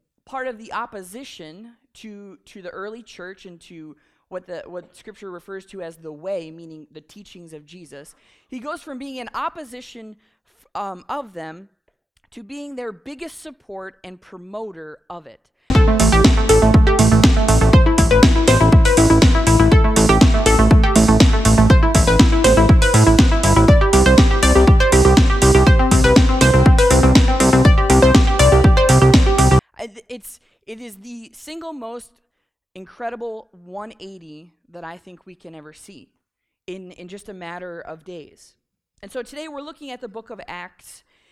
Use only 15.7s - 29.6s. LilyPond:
<<
  \new Staff \with { instrumentName = "Synth arpeggio sound" } { \time 4/4 \key a \minor \tempo 4 = 121 a'16 a16 a16 g'16 a16 a16 a'16 a16 a16 g'16 a16 a16 r16 a16 a16 a16 | c''16 e'16 e'16 b'16 e'16 e'16 c''16 e'16 e'16 b'16 e'16 e'16 r16 e'16 e'16 e'16 | a'16 a16 a16 g'16 a16 a16 a'16 a16 a16 g'16 a16 a16 r16 a16 a16 a16 | c''16 e'16 e'16 b'16 e'16 e'16 c''16 e'16 e'16 b'16 e'16 e'16 r16 e'16 e'16 e'16 |
d''16 g'16 g'16 c''16 g'16 g'16 d''16 g'16 g'16 c''16 g'16 g'16 r16 g'16 g'16 g'16 | c''16 c'16 c'16 b'16 c'16 c'16 c''16 c'16 c'16 b'16 c'16 c'16 r16 c'16 c'16 c'16 | d''16 g'16 g'16 c''16 g'16 g'16 d''16 g'16 g'16 c''16 g'16 g'16 r16 g'16 g'16 g'16 | }
  \new Staff \with { instrumentName = "Analog synth bass" } { \clef bass \time 4/4 \key a \minor r8 a,,16 a,,16 r8 a,,16 a,,16 r8 a,,16 a,,16 r8 a,,16 a,,16 | r8 a,,16 a,,16 r8 a,,16 a,,16 r8 a,,16 a,,16 r8 a,,16 a,,16 | r8 a,,16 a,,16 r8 a,,16 a,,16 r8 a,,16 a,,16 r8 a,,16 a,,16 | r8 a,,16 a,,16 r8 a,,16 a,,16 r8 a,16 a,,16 r8 g,,16 a,,16 |
r8 c,16 c,16 r8 c,16 c,16 r8 c,16 c,16 r8 c,16 c,16 | r8 c,16 c,16 r8 c,16 c,16 r8 c,16 c,16 r8 c,16 c,16 | r8 c,16 c,16 r8 c,16 c,16 r8 c,16 c,16 r8 c,16 c,16 | }
  \new DrumStaff \with { instrumentName = "Drums" } \drummode { \time 4/4 bd8 hho8 <bd sn>8 hho8 bd8 hho8 <bd sn>8 hho8 | bd8 <hho bd>8 <bd sn>8 <hho sn>8 bd16 hho16 hho8 <bd sn>8 hho8 | bd8 hho8 <bd sn>8 hho8 bd8 hho8 <bd sn>8 hho8 | bd8 <hho bd>8 <bd sn>8 <hho sn>8 bd16 hho16 hho8 <bd sn>8 hho8 |
bd8 hho8 <bd sn>8 hho8 bd8 hho8 <bd sn>8 hho8 | bd8 <hho bd>8 <bd sn>8 <hho sn>8 bd16 hho16 hho8 <bd sn>8 hho8 | bd8 hho8 <bd sn>8 hho8 bd8 hho8 <bd sn>8 hho8 | }
>>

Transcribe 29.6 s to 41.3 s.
It's, it is the single most incredible 180 that I think we can ever see in, in just a matter of days. And so today we're looking at the book of Acts.